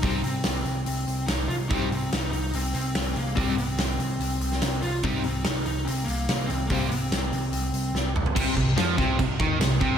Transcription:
<<
  \new Staff \with { instrumentName = "Lead electric guitar" } { \time 4/4 \key c \minor \tempo 4 = 144 ees'8 c'2~ c'8 ees'8 f'8 | ees'8 c'8 ees'8 ees'8 c'8 c'4 bes8 | c'8 c'2. f'8 | ees'8 c'8 ees'8 ees'8 c'8 bes4 c'8 |
bes8 c'2. r8 | r1 | }
  \new Staff \with { instrumentName = "Distorted electric guitar" } { \clef bass \time 4/4 \key c \minor <c g c'>8 r2. r8 | <c g c'>8 r2. r8 | <c g c'>8 r2. r8 | <c g c'>8 r2. r8 |
<c g c'>8 r2. r8 | c8 c8 f8 c8 c8 ees8 c8 c8 | }
  \new Staff \with { instrumentName = "Overdriven electric guitar" } { \clef bass \time 4/4 \key c \minor <c g c'>8 r2. r8 | <c g c'>8 r2. r8 | <c g c'>8 r2. r8 | <c g c'>8 r2. r8 |
<c g c'>8 r2. r8 | c8 c8 f8 c8 c8 ees8 c8 c8 | }
  \new Staff \with { instrumentName = "Distorted electric guitar" } { \clef bass \time 4/4 \key c \minor r1 | r1 | r1 | r1 |
r1 | c8 c8 f8 c8 c8 ees8 c8 c8 | }
  \new Staff \with { instrumentName = "Picked electric bass" } { \clef bass \time 4/4 \key c \minor c,8 c,8 c,8 c,8 c,8 c,8 c,8 c,8 | c,8 c,8 c,8 c,8 c,8 c,8 c,8 c,8 | c,8 c,8 c,8 c,8 c,8 c,8 c,8 c,8 | c,8 c,8 c,8 c,8 c,8 c,8 c,8 c,8 |
c,8 c,8 c,8 c,8 c,8 c,8 c,8 c,8 | c,8 c,8 f,8 c,8 c,8 ees,8 c,8 c,8 | }
  \new DrumStaff \with { instrumentName = "Drums" } \drummode { \time 4/4 <hho bd>8 hho8 <hho sn>8 hho8 hho8 hho8 <hho sn>8 hho8 | <hho bd>8 hho8 <hho sn>8 hho8 hho8 hho8 <hho sn>8 hho8 | <hho bd>8 hho8 <hho sn>8 hho8 hho8 hho16 sn16 <hho sn>8 hho8 | <hho bd>8 hho8 <hho sn>8 hho8 hho8 hho8 <hho sn>8 hho8 |
<hho bd>8 hho8 <hho sn>8 hho8 hho8 hho8 sn8 toml16 tomfh16 | <cymc bd>8 bd8 <cymc sn>8 <bd sn>8 <cymc bd>8 bd8 <cymc sn>8 bd8 | }
>>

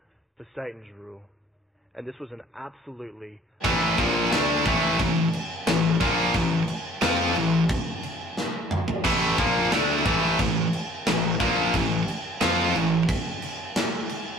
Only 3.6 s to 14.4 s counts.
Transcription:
<<
  \new Staff \with { instrumentName = "Distorted electric guitar" } { \clef bass \time 4/4 \key a \minor \tempo 4 = 89 <a, e a>8 <bes, f bes>8 <d a d'>8 <a, e a>8 <a, e>8 r8 <a, e>8 <bes, f bes>8 | <a, e>8 r8 <f c' f'>8 <a, e>8 r2 | <a, e a>8 <bes, f bes>8 <d a d'>8 <a, e a>8 <a, e>8 r8 <a, e>8 <bes, f bes>8 | <a, e>8 r8 <f c' f'>8 <a, e>8 r2 | }
  \new Staff \with { instrumentName = "Distorted electric guitar" } { \clef bass \time 4/4 \key a \minor <a, e a>8 <bes, f bes>8 <d a d'>8 <a, e a>8 <a, e>8 r8 <a, e>8 <bes, f bes>8 | <a, e>8 r8 <f c' f'>8 <a, e>8 r2 | <a, e a>8 <bes, f bes>8 <d a d'>8 <a, e a>8 <a, e>8 r8 <a, e>8 <bes, f bes>8 | <a, e>8 r8 <f c' f'>8 <a, e>8 r2 | }
  \new Staff \with { instrumentName = "Picked electric bass" } { \clef bass \time 4/4 \key a \minor a,,8 bes,,8 d,8 a,,8 a,,8 r8 a,,8 bes,,8 | a,,8 r8 f,8 a,,8 r2 | a,,8 bes,,8 d,8 a,,8 a,,8 r8 a,,8 bes,,8 | a,,8 r8 f,8 a,,8 r2 | }
  \new DrumStaff \with { instrumentName = "Drums" } \drummode { \time 4/4 <cymc bd>8 <cymc bd>8 <cymc sn>8 <cymc bd>8 <cymc bd>8 cymc8 <cymc sn>8 <cymc bd>8 | <cymc bd>8 cymc8 <cymc sn>8 cymc8 <cymc bd>8 cymc8 sn8 toml16 tomfh16 | <cymc bd>8 <cymc bd>8 <cymc sn>8 <cymc bd>8 <cymc bd>8 cymc8 <cymc sn>8 <cymc bd>8 | <cymc bd>8 cymc8 <cymc sn>8 cymc8 <cymc bd>8 cymc8 <cymc sn>8 cymc8 | }
>>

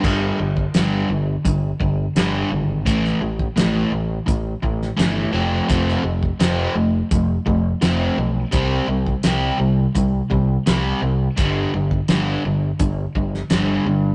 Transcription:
<<
  \new Staff \with { instrumentName = "Overdriven electric guitar" } { \clef bass \time 4/4 \key g \mixolydian \tempo 4 = 85 <g, d g>8 <g, d>8 <g, d g>8 <g, d>8 <g, d>8 <g, d>8 <g, d g>8 <g, d>8 | <a, e a>8 <a, e>8 <a, e a>8 <a, e>8 <a, e>8 <a, e>8 <a, e a>8 <f a c'>8 | <f a c'>8 <f a>8 <f a c'>8 <f a>8 <f a>8 <f a>8 <f a c'>8 <f a>8 | <c g c'>8 <c g>8 <c g c'>8 <c g>8 <c g>8 <c g>8 <c g c'>8 <c g>8 |
<g, d g>8 <g, d>8 <g, d g>8 <g, d>8 <g, d>8 <g, d>8 <g, d g>8 <g, d>8 | }
  \new Staff \with { instrumentName = "Fingered electric bass" } { \clef bass \time 4/4 \key g \mixolydian g,,8 g,,8 g,,8 g,,8 g,,8 g,,8 g,,8 gis,,8 | a,,8 a,,8 a,,8 a,,8 a,,8 a,,8 g,,8 f,,8 | f,,8 f,,8 f,,8 f,,8 f,,8 f,,8 f,,8 b,,8 | c,8 c,8 c,8 c,8 c,8 c,8 c,8 c,8 |
g,,8 g,,8 g,,8 g,,8 g,,8 g,,8 g,,8 g,8 | }
  \new DrumStaff \with { instrumentName = "Drums" } \drummode { \time 4/4 <cymc bd>8. bd16 <hh sn>4 <hh bd>8 bd8 <hh sn>4 | <hh bd>16 sn8 bd16 <hh sn>4 <hh bd>8 bd16 sn16 <hh sn>4 | <hh bd>16 sn8 bd16 <hh sn>4 <hh bd>8 bd8 <hh sn>4 | <hh bd>8. bd16 <hh sn>4 <hh bd>8 bd8 <hh sn>4 |
<hh bd>8. bd16 <hh sn>4 <hh bd>8 bd16 sn16 <hh sn>4 | }
>>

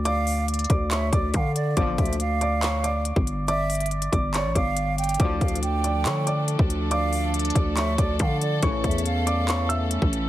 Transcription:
<<
  \new Staff \with { instrumentName = "Grand piano" } { \time 4/4 \key d \minor \tempo 4 = 140 <d'' d'''>4. <d'' d'''>8 <cis'' cis'''>8 <d'' d'''>4. | <d'' d'''>4. <d'' d'''>8 <cis'' cis'''>8 <d'' d'''>4. | <d'' d'''>4. <d'' d'''>8 <cis'' cis'''>8 <d'' d'''>4. | <d'' d'''>4. <d'' d'''>8 <cis'' cis'''>8 <d'' d'''>4. |
<d'' d'''>4. <d'' d'''>8 <cis'' cis'''>8 <d'' d'''>4. | <cis'' cis'''>4. <d'' d'''>8 <cis'' cis'''>8 <e'' e'''>4. | }
  \new Staff \with { instrumentName = "Flute" } { \time 4/4 \key d \minor f''4 r4 e''8 d''8 f''8 d''8 | r8 e''8 f''2 r4 | e''4 r4 d''8 f''4 g''8 | r8 f''8 g''2 r4 |
f''4 r4 e''8 d''8 f''8 d''8 | r8 e''8 f''2 r4 | }
  \new Staff \with { instrumentName = "String section" } { \time 4/4 \key d \minor << { r1 | r1 | r1 | a'1~ |
a'1~ | a'1 | } \\ { r1 | r1 | r1 | <f a d'>1~ |
<f a d'>1 | <e a cis'>1 | } >> }
  \new Staff \with { instrumentName = "Brass ensemble" } { \clef bass \time 4/4 \key d \minor r1 | <bes, d f>4 r2. | r1 | <a, d f>4 r2. |
r1 | <a, cis e>4 r2. | }
  \new Staff \with { instrumentName = "808-style bass" } { \clef bass \time 4/4 \key d \minor d,4. d,4 d,8 d4 | g,,8 d,2~ d,8. g,,8.~ | g,,4. g,,8. a,,16 g,,4. | d,8 d,4. d4~ d16 d,8.~ |
d,4. d,4 d,8 d4 | a,,8 e,2~ e,8. a,,8. | }
  \new DrumStaff \with { instrumentName = "Drums" } \drummode { \time 4/4 hh8 hho8 hh32 hh32 hh32 hh32 <hh bd>8 <hc hh>8 <hh bd>8 <hh bd>8 hh8 | \tuplet 3/2 { <hh bd>16 r16 r16 <hh bd>16 hh16 hh16 } hh8 hh8 <hc hh>8 hh8 hh16 bd16 hh8 | hh8 <hh hho>32 hh32 hh32 hh32 hh16 hh16 <hh bd>8 <hc hh>8 <hh bd>8 hh8 hh32 hh32 hh32 hh32 | \tuplet 3/2 { <hh bd>16 r16 r16 <hh bd>16 hh16 hh16 } hh8 hh8 <hc hh>8 hh8 hh16 bd16 hh8 |
hh8 hho8 hh32 hh32 hh32 hh32 <hh bd>8 <hc hh>8 <hh bd>8 <hh bd>8 hh8 | \tuplet 3/2 { <hh bd>16 r16 r16 <hh bd>16 hh16 hh16 } hh8 hh8 <hc hh>8 hh8 hh16 bd16 hh8 | }
>>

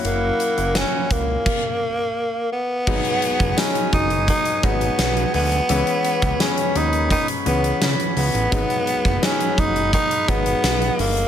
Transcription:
<<
  \new Staff \with { instrumentName = "Woodwind section" } { \time 4/4 \key gis \minor \tempo 4 = 85 <e' ais' fis''>2 r2 | <fis' b' gis''>1 | <cis' cis'' b''>1 | <gis' fis'' b''>1 | }
  \new Staff \with { instrumentName = "Tenor saxophone" } { \time 4/4 \key gis \minor ais4 cis'8 ais2 b8~ | b4 cis'8 dis'8 dis'8 b4 b8~ | b4 cis'8 dis'8 dis'8 b8 r8 b8~ | b4 cis'8 dis'8 dis'8 b4 ais8 | }
  \new Staff \with { instrumentName = "Grand piano" } { \time 4/4 \key gis \minor <fis ais cis' e'>4 r2. | <fis gis b dis'>4 <fis gis b dis'>4~ <fis gis b dis'>16 r16 <fis gis b dis'>4~ <fis gis b dis'>16 r16 | <e gis b cis'>4 <cis gis b cis'>4~ <cis gis b cis'>16 r16 <e gis b cis'>4~ <e gis b cis'>16 r16 | <fis gis b dis'>4 <fis gis b dis'>4~ <fis gis b dis'>16 r16 <fis gis b dis'>4~ <fis gis b dis'>16 r16 | }
  \new Staff \with { instrumentName = "Analog synth bass" } { \clef bass \time 4/4 \key gis \minor fis,,8 r16 fis,,8 r16 cis,8 r2 | gis,,16 r8 fis,,16 r8 fis,,8. r16 gis,,8 b,,8 d,8 | cis,16 r8 cis,16 r8 dis,8. r16 cis,8 cis16 r16 cis,16 a,,16 | gis,,16 r8 fis,,16 r8 fis,,8. r16 gis,,8 b,,8 g,,8 | }
  \new DrumStaff \with { instrumentName = "Drums" } \drummode { \time 4/4 hh8 hh16 hh16 <hh sn>8 <hh bd>8 <cymc bd>4 r4 | <cymc bd>16 hh16 hh16 <hh bd>16 <hh sn tamb>16 hh16 <hh bd>16 hh16 <hh bd>16 hh16 <hh bd>16 hh16 <hh sn tamb>16 hh16 hho16 hh16 | hh16 hh16 hh16 <hh bd>16 <hh sn tamb>16 hh16 hh16 hh16 <hh bd>16 hh16 hh16 hh16 <hh sn tamb>16 hh16 hho16 hh16 | <hh bd>16 hh16 hh16 <hh bd>16 <hh sn tamb>16 hh16 <hh bd>16 hh16 <hh bd>16 hh16 <hh bd>16 hh16 <hh sn tamb>16 hh16 hho16 hh16 | }
>>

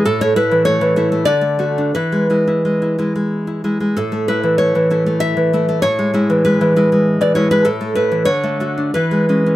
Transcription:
\new Staff \with { instrumentName = "Nylon-string guitar" } { \time 3/4 \key a \major \tempo 4 = 96 << { a'16 cis''16 b'8 cis''4 d''4 | b'2~ b'8 r8 | a'8 b'8 cis''4 e''4 | cis''4 b'4~ b'16 d''16 cis''16 b'16 |
a'8 b'8 cis''4 b'4 | } \\ { a,16 a16 <a e'>16 e16 a16 e16 <a e'>16 a16 d16 a16 <a fis'>16 d'16 | e16 gis16 <gis e'>16 e'16 gis16 e'16 <gis e'>16 gis8 e'16 <gis e'>16 gis16 | a,16 a16 <a e'>16 e16 a16 e16 <a e'>16 a8 e16 <a e'>16 a16 | a,16 gis16 <gis e'>16 e16 gis16 e16 <gis e'>16 gis8 e16 <gis e'>16 gis16 |
a,16 a16 <a e'>16 e16 d16 a16 <a fis'>16 d'16 e16 gis16 <gis cis'>16 cis'16 | } >> }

